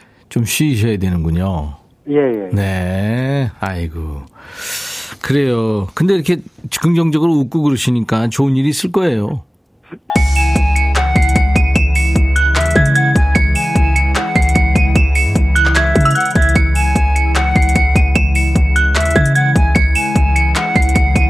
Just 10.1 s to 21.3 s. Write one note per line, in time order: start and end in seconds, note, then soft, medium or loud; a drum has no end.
10.16 10.54 C#2 loud
10.16 19.72 C#3 medium
10.16 19.72 E3 medium
10.16 16.52 G#3 medium
10.16 19.72 E4 medium
10.16 10.35 C#7 loud
10.16 kick loud
10.16 closed hi-hat medium
10.16 crash loud
10.35 10.92 G#5 medium
10.35 10.73 E7 medium
10.35 open hi-hat medium
10.56 11.13 C#2 loud
10.56 kick medium
10.56 closed hi-hat medium
10.76 11.13 C#7 medium
10.76 closed hi-hat medium
10.96 11.72 F#5 loud
10.96 clap loud
10.96 closed hi-hat medium
11.16 11.35 C#2 loud
11.16 11.35 C7 medium
11.16 kick medium
11.16 closed hi-hat soft
11.22 closed hi-hat medium
11.29 closed hi-hat medium
11.36 11.55 C#2 loud
11.36 11.55 C#7 medium
11.36 kick loud
11.36 closed hi-hat medium
11.56 11.75 C#2 loud
11.56 11.75 D#7 medium
11.56 kick loud
11.56 closed hi-hat medium
11.75 12.14 C#2 loud
11.75 11.94 E7 loud
11.75 kick loud
11.75 closed hi-hat medium
11.95 12.33 C#7 medium
11.95 open hi-hat medium
12.16 12.57 C#2 loud
12.16 kick medium
12.16 closed hi-hat medium
12.36 12.55 F#6 medium
12.36 closed hi-hat medium
12.56 12.75 D#2 loud
12.56 12.93 E5 medium
12.56 clap loud
12.56 closed hi-hat medium
12.61 closed hi-hat medium
12.66 closed hi-hat medium
12.71 closed hi-hat medium
12.76 13.14 C#3 loud
12.76 12.94 G#6 medium
12.76 kick medium
12.76 closed hi-hat soft
12.86 closed hi-hat medium
12.95 13.15 F#5 medium
12.95 13.33 G#6 medium
12.95 closed hi-hat medium
13.16 13.35 C#2 loud
13.16 13.35 G#5 medium
13.16 kick loud
13.16 closed hi-hat medium
13.35 13.55 C#2 loud
13.35 13.54 C#7 loud
13.35 kick loud
13.35 closed hi-hat medium
13.55 14.12 G#5 medium
13.55 13.93 E7 medium
13.55 open hi-hat medium
13.75 14.14 C#2 loud
13.75 kick medium
13.75 closed hi-hat medium
13.96 14.33 C#7 medium
13.96 closed hi-hat medium
14.15 14.92 F#5 medium
14.15 clap loud
14.15 closed hi-hat medium
14.36 14.55 C#2 loud
14.36 14.55 C7 medium
14.36 kick medium
14.36 closed hi-hat soft
14.42 closed hi-hat medium
14.49 closed hi-hat medium
14.55 14.75 C#2 loud
14.55 14.74 C#7 medium
14.55 kick loud
14.55 closed hi-hat medium
14.75 14.95 C#2 loud
14.75 14.94 D#7 medium
14.75 kick loud
14.75 closed hi-hat medium
14.96 15.27 C#2 loud
14.96 15.15 E7 loud
14.96 kick loud
14.96 closed hi-hat medium
15.15 15.53 C#7 medium
15.15 open hi-hat medium
15.26 15.35 G#2 loud
15.35 15.93 C#2 loud
15.35 kick medium
15.35 closed hi-hat medium
15.56 15.74 F#6 medium
15.56 closed hi-hat medium
15.66 clap medium
15.75 16.13 E5 medium
15.75 16.04 G#6 medium
15.75 clap loud
15.75 closed hi-hat medium
15.96 16.15 C#3 loud
15.96 kick medium
15.96 closed hi-hat medium
16.01 closed hi-hat medium
16.05 16.15 E6 medium
16.05 closed hi-hat medium
16.11 closed hi-hat medium
16.15 16.35 F#5 medium
16.15 16.34 F#6 medium
16.15 closed hi-hat medium
16.21 closed hi-hat medium
16.26 closed hi-hat medium
16.31 closed hi-hat soft
16.35 16.55 C#2 loud
16.35 16.55 E5 medium
16.35 16.55 G#6 medium
16.35 kick loud
16.35 closed hi-hat medium
16.42 closed hi-hat medium
16.49 closed hi-hat medium
16.56 16.94 C#2 loud
16.56 21.29 G#3 medium
16.56 16.75 C#7 loud
16.56 kick loud
16.56 closed hi-hat medium
16.75 17.32 G#5 medium
16.75 17.13 E7 medium
16.75 open hi-hat medium
16.96 17.53 C#2 loud
16.96 kick medium
16.96 closed hi-hat medium
17.16 17.53 C#7 medium
17.16 closed hi-hat medium
17.35 18.12 F#5 loud
17.35 clap loud
17.35 closed hi-hat medium
17.56 17.75 C#2 loud
17.56 17.75 C7 medium
17.56 kick medium
17.56 closed hi-hat soft
17.62 closed hi-hat medium
17.69 closed hi-hat medium
17.76 17.95 C#2 loud
17.76 17.95 C#7 medium
17.76 kick loud
17.76 closed hi-hat medium
17.95 18.15 C#2 loud
17.95 18.15 D#7 medium
17.95 kick loud
17.95 closed hi-hat medium
18.15 18.54 C#2 loud
18.15 18.34 E7 loud
18.15 kick loud
18.15 closed hi-hat medium
18.35 18.73 C#7 medium
18.35 open hi-hat medium
18.56 18.97 C#2 loud
18.56 kick medium
18.56 closed hi-hat medium
18.76 18.95 F#6 medium
18.76 closed hi-hat medium
18.95 19.15 D#2 loud
18.95 19.33 E5 medium
18.95 clap loud
18.95 closed hi-hat medium
19.00 closed hi-hat medium
19.06 closed hi-hat medium
19.11 closed hi-hat medium
19.16 19.54 C#3 loud
19.16 19.34 G#6 medium
19.16 kick medium
19.26 closed hi-hat medium
19.35 19.55 F#5 medium
19.35 19.73 G#6 medium
19.35 closed hi-hat medium
19.56 19.75 C#2 loud
19.56 19.75 G#5 medium
19.56 kick loud
19.56 closed hi-hat medium
19.75 19.95 C#2 loud
19.75 21.29 C#3 medium
19.75 21.29 E3 medium
19.75 21.29 E4 medium
19.75 19.94 C#7 loud
19.75 kick loud
19.75 closed hi-hat medium
19.95 20.52 G#5 medium
19.95 20.33 E7 medium
19.95 open hi-hat medium
20.16 20.54 C#2 loud
20.16 kick medium
20.16 closed hi-hat medium
20.36 20.73 C#7 medium
20.36 closed hi-hat medium
20.56 21.29 F#5 medium
20.56 clap loud
20.56 closed hi-hat medium
20.76 20.95 C#2 loud
20.76 20.95 C7 medium
20.76 kick medium
20.76 closed hi-hat soft
20.82 closed hi-hat medium
20.89 closed hi-hat medium
20.95 21.15 C#2 loud
20.95 21.14 C#7 medium
20.95 kick loud
20.95 closed hi-hat medium
21.16 21.29 C#2 loud
21.16 21.29 D#7 medium
21.16 kick loud
21.16 closed hi-hat medium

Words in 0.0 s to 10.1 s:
좀 쉬셔야 되는군요. 예, 예. 네, 아이고. 그래요. 근데 이렇게 긍정적으로 웃고 그러시니까 좋은 일이 있을 거예요.